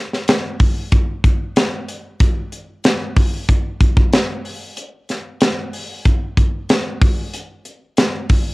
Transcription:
0.13 snare soft
0.28 snare loud
0.28 closed hi-hat loud
0.60 kick medium
0.60 open hi-hat medium
0.92 kick medium
0.92 closed hi-hat medium
1.24 kick medium
1.24 closed hi-hat medium
1.56 snare loud
1.56 closed hi-hat medium
1.89 closed hi-hat medium
2.20 kick loud
2.20 closed hi-hat medium
2.52 closed hi-hat medium
2.84 snare loud
2.84 closed hi-hat loud
3.16 kick loud
3.16 open hi-hat medium
3.49 kick medium
3.49 closed hi-hat medium
3.80 kick medium
3.80 closed hi-hat medium
3.97 kick loud
4.13 snare loud
4.13 closed hi-hat medium
4.45 open hi-hat medium
4.77 closed hi-hat medium
5.09 snare soft
5.09 closed hi-hat medium
5.41 snare loud
5.41 closed hi-hat loud
5.73 open hi-hat medium
6.05 kick medium
6.05 closed hi-hat medium
6.37 kick medium
6.37 closed hi-hat medium
6.69 snare loud
6.69 closed hi-hat medium
7.02 kick loud
7.02 open hi-hat medium
7.34 closed hi-hat medium
7.65 closed hi-hat medium
7.97 snare loud
7.97 closed hi-hat loud
8.29 kick medium
8.29 open hi-hat medium

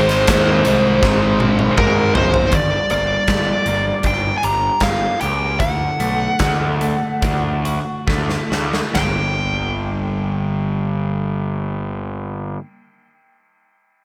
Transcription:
0.00 0.24 G#1 loud
0.00 0.28 G#2 loud
0.00 0.28 D#3 loud
0.00 0.28 G#3 loud
0.00 2.51 G#3 medium
0.00 2.50 C4 medium
0.00 2.50 D#4 medium
0.00 1.73 C5 medium
0.00 2.50 C5 medium
0.09 snare soft
0.09 closed hi-hat medium
0.28 0.61 D#2 loud
0.28 0.64 G#2 medium
0.28 0.65 D#3 medium
0.28 0.65 G#3 loud
0.28 kick loud
0.28 snare loud
0.28 closed hi-hat loud
0.65 0.99 C2 medium
0.65 1.02 G#2 medium
0.65 1.03 D#3 loud
0.65 1.03 G#3 medium
0.65 closed hi-hat medium
1.03 1.69 G#1 loud
1.03 1.77 G#2 medium
1.03 1.78 D#3 loud
1.03 1.78 G#3 loud
1.03 kick loud
1.03 snare medium
1.40 high tom medium
1.59 high tom medium
1.77 2.11 G#2 loud
1.77 2.14 G#2 medium
1.77 2.15 D#3 medium
1.77 2.15 G#3 medium
1.77 2.15 A#4 medium
1.77 kick loud
1.77 mid tom medium
2.15 2.48 F#1 loud
2.15 2.51 G#2 medium
2.15 2.51 D#3 medium
2.15 2.52 G#3 loud
2.15 2.54 C5 medium
2.15 floor tom loud
2.34 floor tom loud
2.52 2.77 G1 medium
2.52 4.43 G2 medium
2.52 2.89 D5 medium
2.52 kick loud
2.52 closed hi-hat medium
2.90 3.16 G1 medium
2.90 3.66 A#3 medium
2.90 4.09 D5 medium
2.90 closed hi-hat medium
3.28 3.53 G1 medium
3.28 5.21 G3 medium
3.28 kick loud
3.28 snare loud
3.28 closed hi-hat medium
3.66 3.91 G1 medium
3.66 4.80 A#3 medium
3.66 closed hi-hat medium
4.03 4.29 G1 medium
4.03 7.23 D4 medium
4.03 4.37 G5 loud
4.03 kick medium
4.03 closed hi-hat medium
4.38 4.44 G#5 medium
4.43 4.69 G1 medium
4.43 5.20 G4 medium
4.43 4.84 A#5 medium
4.43 closed hi-hat medium
4.80 5.07 G1 medium
4.80 5.60 A#3 medium
4.80 5.21 F5 medium
4.80 kick loud
4.80 snare loud
4.80 closed hi-hat medium
5.21 5.60 C#2 medium
5.21 5.61 G4 medium
5.21 5.60 G5 medium
5.21 closed hi-hat medium
5.60 5.86 D2 medium
5.60 6.39 D3 medium
5.60 8.04 F#5 medium
5.60 kick medium
5.60 closed hi-hat medium
6.00 6.26 B1 medium
6.00 6.80 A3 medium
6.00 closed hi-hat medium
6.39 6.94 D2 medium
6.39 8.51 D3 medium
6.39 kick loud
6.39 snare loud
6.39 closed hi-hat medium
6.81 8.06 A3 medium
6.81 closed hi-hat medium
7.22 7.78 D2 medium
7.22 8.95 D4 medium
7.22 kick medium
7.22 snare soft
7.22 closed hi-hat medium
7.65 8.49 F#4 medium
7.65 closed hi-hat medium
8.07 8.36 D2 medium
8.07 8.95 A3 medium
8.07 kick medium
8.07 snare soft
8.30 snare soft
8.50 8.80 D2 medium
8.50 8.95 F#4 medium
8.50 snare medium
8.73 snare medium
8.93 12.55 G1 medium
8.93 12.57 G2 medium
8.93 12.58 D3 medium
8.93 12.59 G3 medium
8.93 12.60 A#3 medium
8.93 12.61 D4 medium
8.93 12.54 G5 medium
8.93 snare medium
8.93 floor tom medium
8.93 ride bell medium
8.98 12.61 G4 medium

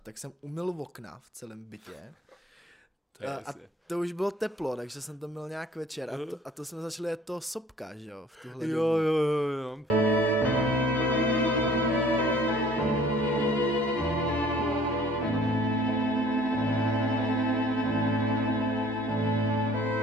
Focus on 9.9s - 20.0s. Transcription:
9.90 10.46 A1 soft
9.90 10.46 A2 medium
9.90 10.40 A3 medium
9.90 10.46 A3 soft
9.90 10.41 E4 medium
9.90 10.46 E4 soft
9.90 10.45 A4 soft
9.90 10.47 D5 medium
10.42 10.98 C2 medium
10.42 10.98 C3 soft
10.42 12.74 A#3 medium
10.42 12.73 E4 medium
10.42 12.80 E4 medium
10.42 11.88 C5 medium
10.99 11.54 A#3 soft
10.99 11.54 E4 soft
10.99 11.54 G4 soft
11.58 12.15 C2 soft
11.58 12.16 C3 soft
11.89 12.20 D5 medium
12.18 12.73 A#3 soft
12.18 12.74 E4 soft
12.18 12.74 G4 soft
12.18 12.49 C5 medium
12.48 12.80 A4 medium
12.76 13.36 D2 soft
12.76 13.36 D3 soft
12.76 13.95 A3 soft
12.76 13.39 D4 soft
12.76 15.18 F4 soft
12.76 14.30 B4 medium
13.37 13.94 A3 soft
13.37 13.94 D4 soft
13.37 13.97 F4 soft
13.37 13.94 F4 soft
13.97 14.57 E1 soft
13.97 14.57 E2 soft
13.97 15.18 D4 soft
13.97 15.26 D4 soft
14.29 14.62 A4 medium
14.59 15.18 G#3 soft
14.59 15.18 D4 soft
14.59 15.19 F4 soft
14.59 14.92 G#4 soft
14.91 15.23 B4 medium
15.22 15.86 A1 soft
15.22 15.86 A2 soft
15.22 20.02 C4 soft
15.22 16.42 C4 soft
15.22 20.02 E4 soft
15.22 19.70 A4 medium
15.88 16.49 A3 soft
15.88 16.50 C4 soft
15.88 16.50 E4 soft
16.54 17.17 A1 soft
16.54 17.17 A2 soft
16.54 17.22 D4 soft
17.19 17.78 A3 soft
17.19 17.79 C4 soft
17.19 17.86 C4 soft
17.19 17.79 E4 soft
17.83 18.43 A1 soft
17.83 18.44 A2 soft
17.83 18.47 D4 soft
18.45 19.05 A3 soft
18.45 19.10 C4 soft
18.45 19.05 C4 soft
18.45 19.05 E4 soft
19.08 19.72 A1 soft
19.08 19.72 A2 soft
19.08 19.75 D4 soft
19.73 20.02 A3 soft
19.73 20.02 C4 soft
19.73 20.02 E4 soft
19.73 20.02 C5 medium

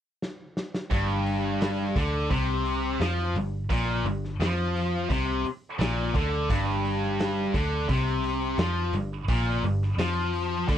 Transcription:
0.22 snare medium
0.57 snare medium
0.74 snare medium
0.91 1.92 G1 medium
0.91 1.95 G2 loud
0.91 kick loud
0.91 open hi-hat medium
1.26 open hi-hat soft
1.61 snare loud
1.61 open hi-hat medium
1.96 2.28 D2 medium
1.96 2.30 D3 loud
1.96 kick loud
1.96 open hi-hat medium
2.31 2.96 C2 medium
2.31 2.99 C3 loud
2.31 kick loud
2.31 open hi-hat medium
2.66 open hi-hat medium
3.00 3.33 F2 loud
3.00 3.35 F3 loud
3.00 snare loud
3.00 open hi-hat medium
3.34 3.67 G1 medium
3.34 3.63 G2 medium
3.34 open hi-hat medium
3.70 4.03 A#1 medium
3.70 4.04 A#2 loud
3.70 kick loud
3.70 open hi-hat medium
4.05 4.37 G1 medium
4.05 4.33 G2 medium
4.05 open hi-hat soft
4.24 snare soft
4.40 5.06 F2 medium
4.40 5.09 F3 loud
4.40 snare loud
4.40 open hi-hat medium
4.76 open hi-hat medium
5.10 5.42 C2 medium
5.10 5.44 C3 loud
5.10 kick loud
5.10 open hi-hat medium
5.44 muted picked electric bass stroke soft
5.44 muted distorted electric guitar stroke medium
5.44 open hi-hat soft
5.79 6.12 A#1 loud
5.79 6.14 A#2 loud
5.79 snare loud
5.79 open hi-hat medium
6.14 6.47 D2 medium
6.14 6.49 D3 loud
6.14 kick medium
6.14 open hi-hat soft
6.49 7.50 G1 medium
6.49 7.53 G2 loud
6.49 kick loud
6.49 open hi-hat medium
6.85 open hi-hat medium
7.03 snare soft
7.19 snare loud
7.19 open hi-hat medium
7.54 7.87 D2 medium
7.54 7.88 D3 loud
7.54 kick loud
7.54 open hi-hat medium
7.89 8.55 C2 medium
7.89 8.58 C3 loud
7.89 kick loud
7.89 open hi-hat medium
8.24 open hi-hat medium
8.58 8.91 F2 loud
8.58 8.93 F3 loud
8.58 snare loud
8.58 open hi-hat medium
8.93 9.26 G1 medium
8.93 9.22 G2 medium
8.93 open hi-hat medium
9.28 9.61 A#1 medium
9.28 9.63 A#2 loud
9.28 kick loud
9.28 open hi-hat medium
9.63 9.96 G1 medium
9.63 9.92 G2 medium
9.63 open hi-hat medium
9.82 snare soft
9.97 10.64 F2 medium
9.97 10.67 F3 medium
9.97 snare loud
9.97 open hi-hat medium
10.34 open hi-hat medium
10.68 10.77 D2 medium
10.68 10.77 D3 medium
10.68 kick loud
10.68 open hi-hat medium

